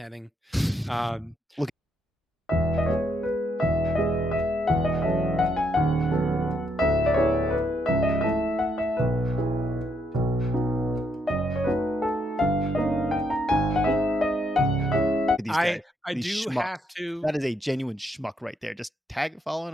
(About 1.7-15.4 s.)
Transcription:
grand piano
2.49 E1 E2 E5
2.78 D#5
2.86 G#3 B3 G#4 C#5
3.23 B4
3.60 E1 E2 E5
3.95 G#3 B3 G#4 D#5
4.31 E5
4.67 E1 E2 F#5
4.85 D#5
5.02 F#3 C#4 A4 E5
5.39 F#5
5.56 G#5
5.74 D#1 D#2 F#5
6.11 F#3 B3 A4
6.79 D1 D2 E5
7.06 D5
7.14 B3 E4 G#4 C#5
7.50 B4
7.86 C#1 C#2 E5
8.03 D#5
8.21 A3 E4 A4 E5
8.59 F#5
8.78 E5
8.97 B1 B2 B4
9.37 B3 E4 G#4
10.14 B1 B2
10.53 B3 D#4 F#4
11.27 F#1 F#2 D#5
11.56 C#5
11.64 A3 D#4 F#4 B4
12.02 A4
12.39 G1 G2 F5
12.75 A#3 C#4 D#4 D#5
13.11 G5
13.30 A#5
13.49 G#1 G#2 G#5
13.76 F#5
13.84 G#3 C4 D#4 E5
14.21 D#5
14.56 C#1 C#2 F#5
14.92 G#3 C#4 E4 E5
15.28 F#5

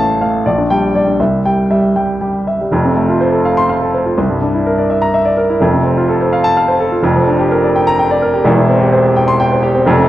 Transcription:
grand piano
Already playing: A1 A3 F5 A5
0.21 A3 F5
0.46 A#1 D5
0.58 D4
0.70 G3 G5
0.95 G3 D5
1.07 D4
1.20 C2 E5
1.45 G3 G5
1.71 G3 E5
1.96 G3 G5
2.21 G3 G4
2.47 E5
2.61 G3
2.72 F1 F2
2.85 C3
2.97 A3
3.09 F4
3.21 C5
3.32 A4
3.45 F5
3.57 C6
3.69 F5
3.81 A4
3.94 C5
4.06 F4
4.18 C2
4.30 G2
4.42 D4
4.54 E4
4.66 A#4
4.78 D5
4.90 E5
5.02 A#5
5.14 E5
5.25 D5
5.37 A#4
5.49 E4
5.60 F1 F2
5.73 C3
5.85 C4
5.97 F4
6.09 A4
6.21 C5
6.33 F5
6.44 A5
6.57 F5
6.68 C5
6.80 A4
6.92 F4
7.03 F1 F2
7.16 F3
7.28 D4
7.39 G4
7.51 A#4
7.63 D5
7.76 G5
7.87 A#5
7.99 G5
8.11 D5
8.22 A#4
8.34 G4
8.44 E1 E2
8.58 E3
8.69 C4
8.81 G4
8.92 C5
9.05 G4
9.16 G5
9.28 C6
9.40 G5
9.52 C5
9.63 G4
9.75 C4
9.86 F1 F2
9.99 C3

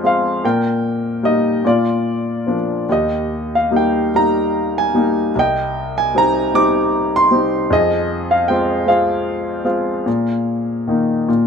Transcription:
grand piano
Already playing: F2 G#3 C4 F4 G#4 F5 G5 G#5 C6
0.04 G#3 C4 F4 F5
0.44 A#2 A#4 G5
1.23 G3 A#3 D#4 D#5
1.65 A#2 F4 D5
2.47 F3 A#3 D4
2.89 D#2 G4 D#5
3.55 F5
3.71 G3 A#3 D#4
3.76 G5
4.15 G3 A#3 D#4 A#5
4.78 G#5
4.94 G3 A#3 D#4
5.35 C2 D#5 G5
5.98 G#5
6.15 G3 C4 D#4 A#5
6.54 G3 C4 D#4 D6
7.16 C6
7.31 G3 C4 D#4
7.70 F2 G#4 D#5
8.31 F5
8.48 G#3 C4 F4 G5
8.87 G#3 C4 F4 G#4 F5
9.64 G#3 C4 F4
10.06 A#2
10.88 D#3 A#3 D#4
11.28 A#2

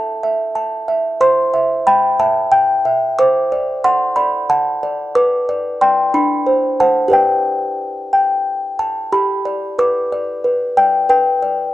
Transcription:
music box
Already playing: A4 E5 A5
0.23 E5
0.55 A5
0.88 E5
1.21 C5 C6
1.54 E5
1.87 G5 B5
2.20 E5 A5
2.52 G5
2.85 E5
3.19 C5 D6
3.52 D5
3.84 F#5 C6
4.16 D5 B5
4.50 F#5 A5
4.83 D5
5.15 B4 D6
5.49 D5
5.81 D5 G5 C6
6.14 D4 B5
6.46 C5
6.80 C5 F#5 A5
7.08 G4 B4 D5
7.13 G5
8.13 G5
8.79 A5
9.12 G4 B5
9.45 D5
9.79 B4 D6
10.12 D5
10.44 B4
10.77 D5 G5
11.09 B4 G5
11.42 D5

